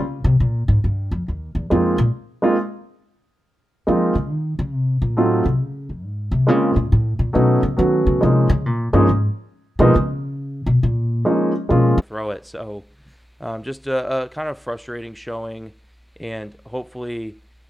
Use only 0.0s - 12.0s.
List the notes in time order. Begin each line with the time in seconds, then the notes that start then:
Already playing: C#3
0.24 C3
0.40 A#2
0.68 G#2
0.84 G2
1.11 F2
1.28 D#2
1.55 E2
1.70 F2 G#3 A#3 C4 D#4 F4
1.98 A#2
2.42 G#3 A#3 C4 D#4 F4
3.87 F3 G#3 A#3 C4 D#4 F4
4.15 C#3
4.31 D#3
4.59 C#3
4.74 C3
5.02 A#2
5.17 A2 F#3 A3 C4 D#4 F4
5.45 C3
5.62 C#3
5.89 F2
6.04 G#2
6.31 C3
6.47 C#3 G#3 A#3 C4 C#4 F4
6.76 A#2
6.92 A2
7.19 A#2
7.33 B2 F#3 A3 B3 C#4 D#4
7.63 C#3
7.77 D#3 F#3 A3 B3 C#4 F#4
8.07 C#3
8.21 C3 F3 G#3 A#3 C#4 D#4
8.49 C#3
8.66 A#2
8.93 G2 F3 G#3 A#3 C#4 D#4
9.09 G#2
9.79 B2 F3 G#3 A#3 B3 D#4
9.95 C#3
10.66 B2
10.83 A#2
11.25 F3 G#3 A#3 C#4 D#4
11.69 B2 F3 G#3 A#3 C#4 F4
11.98 C#3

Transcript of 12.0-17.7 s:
throw it. So um, just a, a, kind of frustrating showing, and hopefully.